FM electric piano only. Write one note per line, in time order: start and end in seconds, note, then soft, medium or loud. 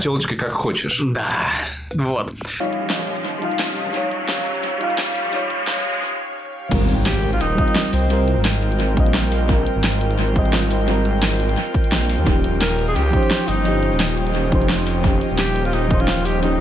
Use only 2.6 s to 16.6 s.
2.60 3.39 G3 loud
2.60 3.41 D#4 medium
2.60 3.43 F4 medium
2.60 3.97 C#5 medium
2.60 3.45 F5 loud
3.39 3.90 G3 loud
3.39 3.92 D#4 medium
3.39 3.93 F4 medium
3.45 3.94 F5 loud
3.91 4.77 G3 medium
3.91 4.78 D#4 medium
3.91 4.79 F4 medium
3.97 4.80 C#5 medium
4.78 5.29 G3 loud
4.78 5.30 D#4 medium
4.78 5.31 F4 medium
4.83 5.32 F5 loud
5.30 6.01 G3 medium
5.30 6.02 D#4 medium
5.30 6.03 F4 medium
5.36 6.04 C#5 medium
6.69 7.54 G3 medium
6.69 7.56 C4 medium
6.69 7.57 F4 medium
6.74 7.58 A#4 medium
7.55 8.06 G3 loud
7.55 8.08 C4 medium
7.55 8.09 F4 medium
7.61 8.10 D#5 loud
8.07 8.93 G3 medium
8.07 8.95 C4 medium
8.07 8.95 F4 medium
8.13 8.96 A#4 loud
8.94 9.45 G3 loud
8.94 9.47 C4 medium
8.94 9.48 F4 loud
9.00 9.48 D#5 loud
9.46 10.32 G3 medium
9.46 10.33 C4 medium
9.46 10.34 F4 medium
9.52 10.35 A#4 loud
10.33 10.84 G3 loud
10.33 10.85 C4 medium
10.33 10.86 F4 medium
10.39 10.87 D#5 loud
10.85 11.71 G3 medium
10.85 11.72 C4 medium
10.85 11.73 F4 medium
10.91 11.74 A#4 loud
12.23 13.09 F3 medium
12.23 13.11 C#4 medium
12.23 13.12 D#4 medium
12.29 13.13 G4 medium
13.10 13.61 F3 loud
13.10 13.63 C#4 medium
13.10 13.64 D#4 medium
13.16 13.65 C5 loud
13.62 14.48 F3 medium
13.62 14.49 C#4 medium
13.62 14.50 D#4 medium
13.68 14.51 G4 loud
14.49 15.00 F3 loud
14.49 15.01 C#4 medium
14.49 15.02 D#4 medium
14.55 15.03 C5 loud
15.01 15.87 F3 medium
15.01 15.88 C#4 medium
15.01 15.89 D#4 medium
15.07 15.90 G4 loud
15.88 16.38 F3 loud
15.88 16.40 C#4 medium
15.88 16.41 D#4 medium
15.94 16.42 C5 loud
16.40 16.61 F3 medium
16.40 16.61 C#4 medium
16.40 16.61 D#4 medium
16.45 16.61 G4 medium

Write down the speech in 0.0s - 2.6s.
телочкой как хочешь. Да, вот.